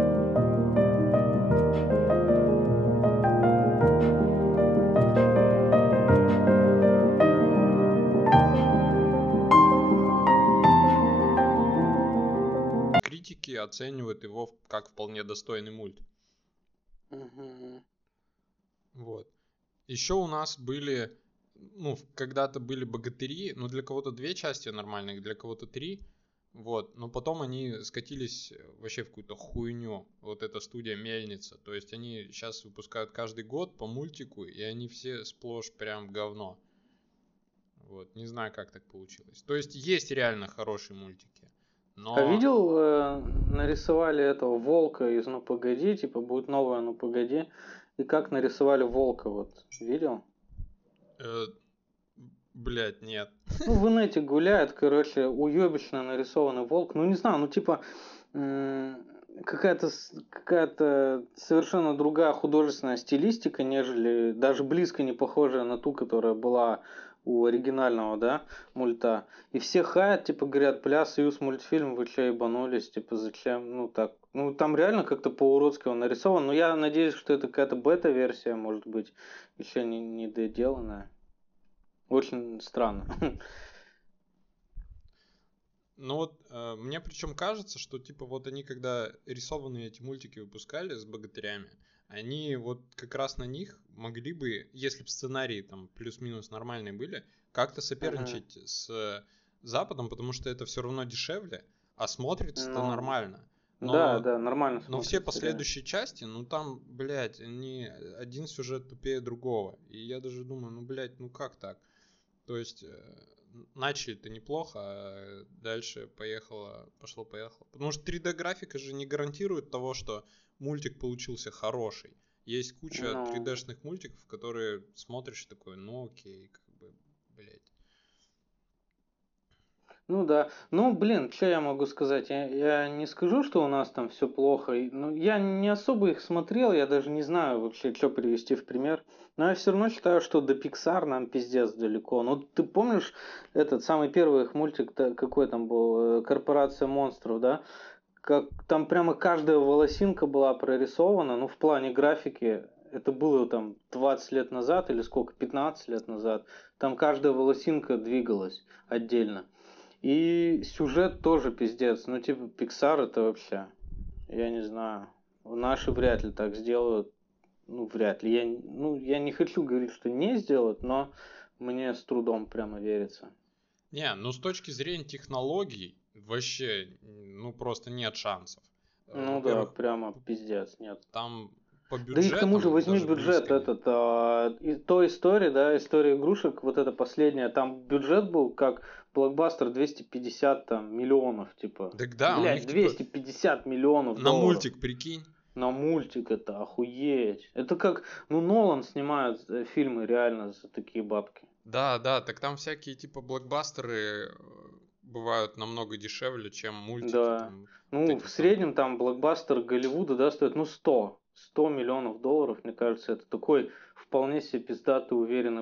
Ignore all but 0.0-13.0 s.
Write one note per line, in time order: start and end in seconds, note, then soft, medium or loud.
0.00 1.48 D#2 soft
0.00 0.17 G3 soft
0.00 0.57 A#3 soft
0.00 0.98 D#4 soft
0.00 1.51 A#4 medium
0.00 1.55 C5 medium
0.00 0.38 D5 medium
0.17 0.50 G3 soft
0.36 0.69 A#2 soft
0.36 0.76 D#5 medium
0.57 0.89 A#3 soft
0.76 1.08 G3 soft
0.76 1.15 D5 medium
0.98 1.28 D#4 soft
1.14 1.46 A#3 soft
1.14 1.53 D#5 medium
1.35 1.54 G3 soft
1.50 3.76 D#2 soft
1.50 1.91 A#4 medium
1.72 2.03 A#3 soft
1.90 2.23 G#3 soft
1.90 2.11 C5 medium
2.10 2.42 F4 soft
2.10 2.30 D#5 medium
2.28 2.60 A#3 soft
2.28 3.05 D5 medium
2.48 2.79 G#3 soft
2.68 2.98 A#2 soft
2.86 3.17 A#3 soft
3.03 3.36 G#3 soft
3.03 3.24 D#5 medium
3.23 3.55 F4 soft
3.23 3.43 G5 medium
3.43 3.74 A#3 soft
3.43 3.82 F5 medium
3.64 3.82 G#3 soft
3.81 6.06 D#2 soft
3.81 4.57 A#4 medium
4.01 4.31 A#3 soft
4.20 4.50 G3 soft
4.39 4.69 G4 soft
4.57 4.89 A#3 soft
4.57 4.96 D5 medium
4.77 5.08 G3 soft
4.96 5.28 A#2 soft
4.96 5.16 D#5 medium
5.16 5.47 A#3 soft
5.16 5.36 C5 medium
5.36 5.67 G3 soft
5.36 5.74 D5 medium
5.56 5.85 G4 soft
5.72 6.03 A#3 soft
5.72 5.91 D#5 medium
5.93 6.11 G3 soft
5.93 6.11 C5 medium
6.08 8.29 G2 soft
6.08 6.46 A#4 medium
6.28 6.58 A#3 soft
6.47 6.77 G3 soft
6.47 6.84 C5 medium
6.65 6.95 G4 soft
6.82 7.14 A#3 soft
6.82 7.20 D5 medium
7.03 7.32 G3 soft
7.20 7.50 D#3 soft
7.20 8.26 D#5 medium
7.40 7.69 A#3 soft
7.57 7.87 G3 soft
7.76 8.06 G4 soft
7.95 8.26 A#3 soft
8.14 8.34 G3 soft
8.26 8.33 A5 medium
8.32 10.62 D#2 soft
8.32 9.54 G5 medium
8.53 8.85 C4 soft
8.73 9.06 G3 soft
8.93 9.26 G4 soft
9.13 9.46 C4 soft
9.33 9.65 G3 soft
9.51 9.84 D#3 soft
9.51 10.28 C6 medium
9.71 10.02 C4 soft
9.91 10.21 G3 soft
10.08 10.39 G4 soft
10.27 10.58 C4 soft
10.27 10.65 A#5 medium
10.48 10.66 G3 soft
10.64 12.90 E2 soft
10.64 11.39 A5 medium
10.84 11.14 C4 soft
11.01 11.32 A#3 soft
11.19 11.51 G4 soft
11.37 11.69 C4 soft
11.37 11.77 G5 medium
11.57 11.89 A#3 soft
11.76 12.07 E3 soft
11.95 12.27 C4 soft
12.15 12.47 A#3 soft
12.35 12.66 G4 soft
12.54 12.86 C4 soft
12.74 12.94 A#3 soft
12.94 13.00 F2 soft
12.94 13.00 F5 medium